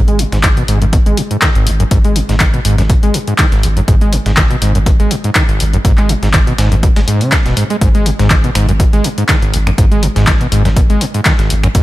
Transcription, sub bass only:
0.00 0.26 G#1 medium
0.32 0.62 G#1 medium
0.68 0.99 G#1 medium
1.06 1.14 G#1 medium
1.55 1.85 G#1 loud
1.91 2.22 G#1 loud
2.29 2.59 G#1 medium
2.65 2.96 G#1 medium
3.03 3.11 G#1 medium
3.52 3.82 G#1 loud
3.88 4.19 G#1 loud
4.26 4.56 G#1 medium
4.62 4.93 G#1 medium
5.00 5.07 G#1 medium
5.49 5.79 G#1 loud
5.85 6.16 G#1 loud
6.23 6.53 G#1 medium
6.59 6.90 G#1 medium
6.96 7.04 G#1 medium
7.46 7.53 D#1 loud
7.81 8.12 G#1 medium
8.19 8.49 G#1 medium
8.55 8.86 G#1 medium
8.93 9.01 G#1 medium
9.42 9.72 G#1 loud
9.78 10.09 G#1 medium
10.16 10.46 G#1 medium
10.52 10.83 G#1 medium
10.90 10.97 G#1 medium
11.39 11.69 G#1 loud
11.75 11.82 G#1 loud

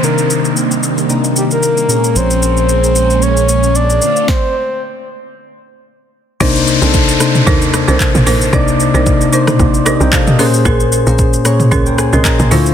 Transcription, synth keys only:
0.02 1.07 C3 medium
0.02 1.07 A#3 medium
0.02 1.08 D4 medium
0.02 1.08 D#4 medium
0.02 1.09 C5 medium
1.09 1.89 C3 medium
1.09 1.88 A#3 medium
1.09 1.89 D4 medium
1.09 1.90 D#4 medium
1.09 1.90 A#4 medium
1.88 3.97 A#2 medium
1.88 3.98 A#3 medium
1.88 3.98 C#4 medium
1.88 3.98 G#4 medium
1.88 3.99 A#4 medium
6.40 6.73 C3 loud
6.40 6.73 A#3 loud
6.40 6.73 D4 loud
6.40 6.74 D#4 loud
6.40 6.74 C5 loud
6.81 7.13 C3 medium
6.81 7.13 A#3 medium
6.81 7.13 D4 medium
6.81 7.14 D#4 medium
6.81 7.14 A4 loud
7.20 8.06 C3 medium
7.20 8.06 A#3 medium
7.20 8.06 D4 medium
7.20 8.06 D#4 medium
7.20 8.06 C5 loud
8.53 9.18 C3 loud
8.53 9.18 A#3 loud
8.53 9.18 D4 loud
8.53 9.18 D#4 loud
8.53 9.18 D5 loud
9.32 9.76 C3 loud
9.32 9.76 A#3 medium
9.32 9.76 D4 medium
9.32 9.77 D#4 medium
9.32 9.77 C5 loud
9.86 10.00 G4 medium
9.86 10.00 D#5 medium
10.01 10.12 A#4 medium
10.01 10.12 G5 medium
10.13 10.27 A4 medium
10.13 10.26 F5 medium
10.27 10.53 G4 medium
10.27 10.52 D#5 medium
10.38 10.92 A#2 loud
10.38 10.92 A#3 medium
10.38 10.92 C#4 medium
10.38 10.92 G#4 medium
10.38 10.93 C5 loud
11.06 11.38 A#2 medium
11.06 11.38 A#3 medium
11.06 11.38 C#4 medium
11.06 11.38 G#4 medium
11.06 11.39 C5 loud
11.45 12.30 A#2 medium
11.45 12.31 A#3 medium
11.45 12.31 C#4 medium
11.45 12.31 G#4 medium
11.45 11.72 C#5 loud
11.87 11.98 A#4 medium
11.87 11.98 G5 medium
11.98 12.13 C5 medium
11.98 12.12 G#5 medium
12.13 12.25 D#5 medium
12.13 12.24 C6 medium
12.25 12.39 C#5 medium
12.25 12.39 A#5 medium
12.40 12.51 C5 medium
12.40 12.65 G#5 medium
12.51 12.74 D3 loud
12.51 12.74 A3 medium
12.51 12.74 E4 medium
12.51 12.74 F4 medium
12.51 12.74 C5 loud

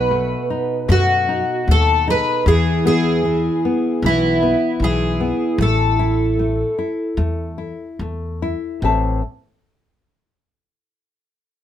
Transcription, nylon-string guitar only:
0.00 2.43 B2 medium
0.00 0.10 D#4 medium
0.11 0.49 A3 medium
0.50 0.88 D#4 medium
0.88 1.27 A3 medium
1.29 1.67 D#4 medium
1.69 2.07 A3 medium
2.08 2.45 D#4 medium
2.47 3.24 E3 medium
2.85 3.23 B3 medium
3.25 3.63 E3 medium
3.65 4.02 B3 medium
4.04 4.41 E3 medium
4.42 4.80 B3 medium
4.82 5.19 E3 medium
5.20 5.58 B3 medium
5.61 6.38 A3 medium
5.99 6.37 E4 medium
6.39 6.77 A3 medium
6.79 7.17 E4 medium
7.18 7.57 A3 medium
7.58 7.99 E4 medium
8.01 8.42 A3 medium
8.42 8.82 E4 medium
8.83 9.20 A2 medium
8.83 9.21 E3 soft
8.83 9.21 C4 soft
8.83 9.21 A4 soft
8.83 9.21 E5 soft
8.83 9.22 A5 medium

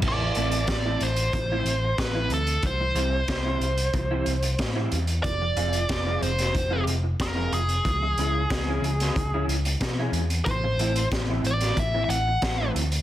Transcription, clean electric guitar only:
0.21 muted clean electric guitar stroke soft
0.36 0.57 E3 medium
0.36 0.58 A3 medium
0.36 0.58 C4 medium
0.36 0.58 E4 medium
0.69 muted clean electric guitar stroke soft
0.86 1.07 E3 medium
0.86 1.07 A3 medium
0.86 1.07 C4 medium
0.86 1.07 E4 medium
1.34 muted clean electric guitar stroke soft
1.52 1.73 E3 medium
1.52 1.73 A3 medium
1.52 1.72 C4 medium
1.52 1.72 E4 loud
1.84 muted clean electric guitar stroke soft
2.15 2.37 E3 medium
2.15 2.37 A3 medium
2.15 2.37 C4 medium
2.15 2.36 E4 medium
2.80 muted clean electric guitar stroke soft
2.95 3.17 E3 medium
2.95 3.17 G3 medium
2.95 3.18 C4 medium
2.95 3.18 E4 medium
3.28 muted clean electric guitar stroke soft
3.45 3.67 E3 medium
3.45 3.67 G3 medium
3.45 3.67 C4 medium
3.45 3.67 E4 medium
3.94 muted clean electric guitar stroke soft
4.11 4.33 E3 medium
4.11 4.33 G3 medium
4.11 4.32 C4 medium
4.11 4.32 E4 medium
4.43 muted clean electric guitar stroke soft
4.75 4.97 E3 medium
4.75 4.97 G3 medium
4.75 4.97 C4 medium
4.75 4.97 E4 medium
5.41 muted clean electric guitar stroke soft
5.56 5.78 F3 medium
5.56 5.78 G#3 medium
5.56 5.79 C4 loud
5.56 5.79 F4 medium
5.89 muted clean electric guitar stroke soft
6.06 6.28 F3 medium
6.06 6.28 G#3 medium
6.06 6.28 C4 medium
6.06 6.28 F4 medium
6.55 muted clean electric guitar stroke soft
6.70 6.93 F3 medium
6.70 6.93 G#3 medium
6.70 6.93 C4 medium
6.70 6.92 F4 medium
7.04 muted clean electric guitar stroke soft
7.36 7.58 F3 medium
7.36 7.58 G#3 medium
7.36 7.58 C4 medium
7.36 7.57 F4 medium
8.02 muted clean electric guitar stroke soft
8.18 8.40 C#3 medium
8.18 8.40 G#3 medium
8.18 8.40 C#4 medium
8.18 8.40 E4 medium
8.51 muted clean electric guitar stroke soft
8.68 8.89 C#3 medium
8.68 8.89 G#3 medium
8.68 8.89 C#4 medium
8.68 8.89 E4 medium
9.18 muted clean electric guitar stroke soft
9.34 9.55 C#3 medium
9.34 9.54 G#3 medium
9.34 9.54 C#4 medium
9.34 9.54 E4 medium
9.66 muted clean electric guitar stroke soft
9.99 10.20 C#3 medium
9.99 10.20 G#3 medium
9.99 10.20 C#4 medium
9.99 10.20 E4 medium
10.64 muted clean electric guitar stroke soft
10.79 11.00 E3 medium
10.79 11.01 A3 medium
10.79 11.01 C4 medium
10.79 11.01 E4 medium
11.13 muted clean electric guitar stroke soft
11.30 11.51 E3 medium
11.30 11.51 A3 medium
11.30 11.50 C4 medium
11.30 11.50 E4 medium
11.79 muted clean electric guitar stroke soft
11.94 12.15 E3 medium
11.94 12.15 A3 medium
11.94 12.15 C4 medium
11.94 12.15 E4 medium
12.28 muted clean electric guitar stroke soft
12.61 12.82 E3 medium
12.61 12.81 A3 medium
12.61 12.81 C4 medium
12.61 12.81 E4 medium

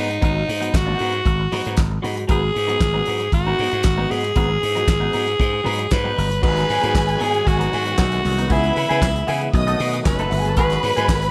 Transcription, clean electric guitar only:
0.00 0.11 F#3 medium
0.09 muted clean electric guitar stroke soft
0.21 0.41 F#3 medium
0.21 0.35 B3 medium
0.21 0.34 D#4 medium
0.35 muted clean electric guitar stroke soft
0.47 muted clean electric guitar stroke soft
0.60 0.72 F#3 soft
0.60 0.72 B3 medium
0.60 0.72 D#4 medium
0.73 muted clean electric guitar stroke soft
0.86 0.98 F#3 medium
0.86 0.99 B3 medium
0.86 0.99 D#4 medium
0.99 1.15 F#3 medium
0.99 1.13 B3 medium
0.99 1.12 D#4 medium
1.14 muted clean electric guitar stroke soft
1.25 muted clean electric guitar stroke soft
1.40 muted clean electric guitar stroke soft
1.52 1.65 F#3 medium
1.52 1.65 B3 loud
1.52 1.64 D#4 loud
1.65 1.80 F#3 medium
1.65 1.80 B3 medium
1.65 1.79 D#4 medium
1.91 muted clean electric guitar stroke medium
2.02 2.22 F#3 medium
2.02 2.16 B3 medium
2.02 2.15 D#4 medium
2.16 muted clean electric guitar stroke medium
2.27 2.48 F#3 medium
2.27 2.41 B3 medium
2.27 2.40 D#4 medium
2.41 muted clean electric guitar stroke soft
2.54 muted clean electric guitar stroke soft
2.67 2.79 F#3 medium
2.67 2.79 B3 medium
2.67 2.80 D#4 medium
2.80 muted clean electric guitar stroke soft
2.94 3.05 F#3 medium
2.94 3.06 B3 medium
2.94 3.06 D#4 medium
3.06 3.22 F#3 medium
3.06 3.19 B3 medium
3.06 3.19 D#4 medium
3.20 muted clean electric guitar stroke soft
3.33 muted clean electric guitar stroke soft
3.46 3.57 F#3 medium
3.46 3.58 B3 medium
3.46 3.58 D#4 medium
3.58 3.74 F#3 medium
3.58 3.71 B3 medium
3.58 3.70 D#4 medium
3.72 muted clean electric guitar stroke soft
3.83 muted clean electric guitar stroke soft
3.97 4.08 F#3 medium
3.97 4.09 B3 medium
3.97 4.09 D#4 medium
4.09 4.25 F#3 medium
4.09 4.23 B3 medium
4.09 4.22 D#4 medium
4.23 muted clean electric guitar stroke soft
4.36 4.55 F#3 medium
4.36 4.49 B3 medium
4.36 4.48 D#4 medium
4.49 muted clean electric guitar stroke soft
4.61 muted clean electric guitar stroke soft
4.75 4.86 F#3 medium
4.75 4.87 B3 soft
4.75 4.87 D#4 medium
4.87 muted clean electric guitar stroke soft
5.00 5.11 F#3 medium
5.00 5.12 B3 medium
5.00 5.12 D#4 medium
5.12 5.29 F#3 medium
5.12 5.26 B3 medium
5.12 5.25 D#4 medium
5.26 muted clean electric guitar stroke soft
5.39 muted clean electric guitar stroke soft
5.53 muted clean electric guitar stroke soft
5.64 5.84 F#3 medium
5.64 5.78 B3 medium
5.64 5.77 D#4 medium
5.79 muted clean electric guitar stroke soft
5.91 muted clean electric guitar stroke soft
6.04 6.15 F#3 medium
6.04 6.16 B3 medium
6.04 6.16 D#4 medium
6.16 6.32 F#3 medium
6.16 6.29 B3 medium
6.16 6.29 D#4 medium
6.30 muted clean electric guitar stroke soft
6.42 6.66 F#3 medium
6.42 6.67 B3 medium
6.42 6.67 D#4 medium
6.68 muted clean electric guitar stroke soft
6.81 6.97 F#3 soft
6.81 6.97 B3 medium
6.81 6.96 D#4 medium
7.08 muted clean electric guitar stroke soft
7.19 7.40 F#3 medium
7.19 7.33 B3 medium
7.19 7.32 D#4 medium
7.33 muted clean electric guitar stroke soft
7.46 muted clean electric guitar stroke soft
7.59 7.71 F#3 medium
7.59 7.71 B3 medium
7.59 7.71 D#4 medium
7.72 muted clean electric guitar stroke soft
7.85 muted clean electric guitar stroke soft
7.98 8.18 F#3 medium
7.98 8.11 B3 medium
7.98 8.10 D#4 medium
8.11 muted clean electric guitar stroke soft
8.24 muted clean electric guitar stroke soft
8.38 8.53 F#3 soft
8.38 8.49 B3 medium
8.38 8.50 D#4 medium
8.50 8.74 B3 medium
8.50 8.74 E4 medium
8.50 8.75 G#4 medium
8.76 muted clean electric guitar stroke soft
8.89 9.04 B3 medium
8.89 9.04 E4 medium
8.89 9.04 G#4 medium
9.15 muted clean electric guitar stroke soft
9.27 9.47 B3 medium
9.27 9.42 E4 medium
9.27 9.41 G#4 medium
9.42 muted clean electric guitar stroke soft
9.54 muted clean electric guitar stroke soft
9.67 9.78 B3 medium
9.67 9.79 D#4 medium
9.67 9.79 A4 medium
9.79 muted clean electric guitar stroke soft
9.94 muted clean electric guitar stroke soft
10.06 muted clean electric guitar stroke soft
10.20 10.31 B3 medium
10.20 10.32 D#4 medium
10.20 10.32 A4 medium
10.32 muted clean electric guitar stroke soft
10.46 muted clean electric guitar stroke soft
10.58 10.81 B3 medium
10.58 10.82 F#4 medium
10.58 10.82 G#4 medium
10.84 muted clean electric guitar stroke soft
10.96 11.11 B3 medium
10.96 11.11 F#4 soft
10.96 11.11 G#4 medium
11.23 muted clean electric guitar stroke soft

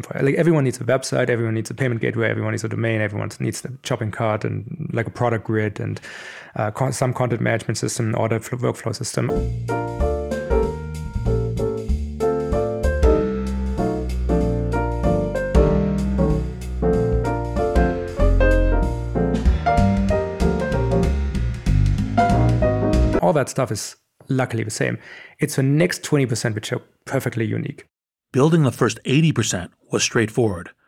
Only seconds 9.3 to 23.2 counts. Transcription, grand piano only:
9.69 10.28 D4 medium
9.69 10.01 F4 medium
9.69 9.98 A#4 medium
10.00 10.60 F4 medium
10.00 10.50 A4 medium
10.00 10.29 D5 medium
10.31 10.51 C5 medium
10.50 10.62 A#3 medium
10.50 10.62 C#4 medium
10.50 10.62 G4 medium
10.50 10.62 A4 medium
10.50 11.41 A#4 medium
11.26 11.43 A#3 soft
11.26 11.44 C#4 soft
11.26 11.44 G4 soft
11.26 11.44 A4 medium
11.58 11.75 A#3 medium
11.58 11.76 C#4 soft
11.58 11.76 G4 soft
11.58 11.76 A4 medium
12.20 12.80 C4 medium
12.20 12.53 F4 medium
12.20 12.50 A4 medium
12.53 13.12 F4 medium
12.53 13.02 A4 medium
12.53 12.82 D5 medium
12.84 13.04 C5 medium
13.03 13.14 G3 medium
13.03 13.14 A#3 medium
13.03 13.14 D4 medium
13.03 13.14 D#4 medium
13.03 13.94 A4 medium
13.78 13.95 F#3 medium
13.78 13.96 A3 medium
13.78 13.96 D#4 soft
13.78 13.96 F4 medium
14.29 14.70 F3 medium
14.29 14.70 A3 medium
14.29 14.70 C4 medium
14.29 14.71 D4 medium
14.73 15.03 D4 medium
14.73 15.03 F4 medium
14.73 15.05 A#4 medium
15.04 15.22 F3 medium
15.04 15.22 A3 soft
15.04 15.22 A#3 medium
15.04 15.23 D4 medium
15.04 15.64 F4 medium
15.04 15.65 A#4 medium
15.04 15.33 D5 medium
15.35 15.55 C5 medium
15.54 15.96 D#3 medium
15.54 15.96 G3 medium
15.54 15.96 A#3 medium
15.54 16.28 D4 medium
15.54 16.47 D#4 medium
15.54 16.46 A4 medium
15.54 15.97 D5 medium
16.18 16.29 D#3 medium
16.18 16.29 F#3 medium
16.18 16.30 A3 medium
16.18 16.29 C#4 medium
16.82 17.23 D3 medium
16.82 17.23 F3 medium
16.82 17.23 A3 medium
16.82 17.23 C4 medium
17.24 17.85 D4 medium
17.24 17.57 F4 medium
17.24 17.54 A#4 medium
17.56 17.76 F4 medium
17.56 17.76 A4 medium
17.56 17.75 D5 medium
17.75 17.87 D3 medium
17.75 17.87 F3 soft
17.75 17.87 A3 soft
17.75 17.87 C4 medium
17.75 18.17 F4 medium
17.75 18.17 A4 medium
17.75 18.05 C5 medium
18.17 18.20 C#5 medium
18.17 18.25 D5 medium
18.22 18.41 G#4 medium
18.40 18.81 D#4 medium
18.40 18.81 G#4 medium
18.40 18.69 C5 loud
18.72 19.31 D4 medium
18.72 19.31 F4 soft
18.72 19.31 A#4 medium
19.15 19.32 D3 medium
19.15 19.32 F3 medium
19.15 19.33 G#3 medium
19.15 19.33 C4 medium
19.66 20.10 A#4 medium
19.66 20.26 D5 medium
19.66 19.95 F5 loud
20.10 20.70 G4 medium
20.10 20.70 A#4 medium
20.10 20.39 D#5 medium
20.41 20.58 D3 medium
20.41 20.59 F3 medium
20.41 20.59 G3 medium
20.41 20.59 A#3 medium
20.61 20.72 C5 medium
20.73 20.91 C#4 medium
20.73 21.32 G4 medium
20.73 21.20 A#4 medium
20.91 21.02 F3 medium
20.91 21.02 G3 medium
20.91 21.03 A#3 medium
20.91 21.03 C#4 medium
22.18 22.62 B4 medium
22.18 22.47 F5 loud
22.31 22.48 F#3 medium
22.31 22.48 A#3 medium
22.31 22.48 B3 medium
22.31 22.49 D#4 medium
22.62 23.19 F#4 medium
22.62 23.12 B4 medium
22.62 22.91 D#5 medium
22.82 23.11 F#3 medium
22.82 23.11 G#3 medium
22.82 23.11 B3 medium
22.82 23.11 D#4 medium
23.14 23.19 G3 medium
23.14 23.19 A#3 medium
23.14 23.19 D4 medium
23.14 23.19 E4 medium
23.14 23.19 B4 medium

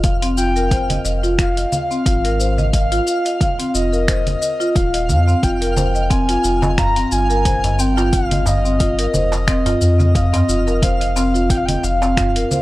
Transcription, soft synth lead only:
0.37 1.01 G5 loud
1.39 2.70 F5 loud
2.73 3.71 F5 loud
3.75 4.77 D#5 loud
4.76 5.45 F5 loud
5.43 6.12 G5 loud
6.11 6.78 G#5 loud
6.78 7.13 A#5 loud
7.12 7.81 G#5 loud
7.80 8.15 G5 loud
8.14 8.49 F5 loud
8.47 10.15 D#5 loud
10.16 10.85 D#5 loud
10.83 11.52 F5 loud
11.51 11.59 G5 loud
11.57 11.67 F5 medium
11.65 11.86 G5 loud
11.84 12.61 F5 loud

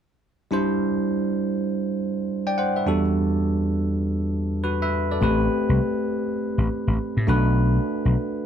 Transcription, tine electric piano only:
0.51 2.82 G3 medium
0.51 2.83 D4 medium
0.51 2.83 E4 medium
0.51 1.97 C5 medium
2.47 2.57 D5 medium
2.47 2.57 G5 medium
2.58 2.76 C5 medium
2.58 2.75 F#5 medium
2.76 3.04 B4 soft
2.76 3.04 E5 medium
2.86 5.18 E2 medium
2.86 5.18 G3 medium
2.86 5.18 D4 medium
2.86 4.60 F#4 medium
2.86 4.61 A4 medium
4.64 4.81 F#4 medium
4.64 4.81 B4 medium
4.82 5.10 B4 medium
4.82 5.10 E5 medium
5.11 5.40 A4 soft
5.11 5.39 D5 medium
5.21 7.23 A3 medium
5.21 7.24 C4 medium
5.21 7.24 G4 medium
5.21 7.25 B4 medium
7.27 8.45 A3 medium
7.27 8.45 D4 medium
7.27 8.45 F#4 medium
7.27 8.45 B4 medium

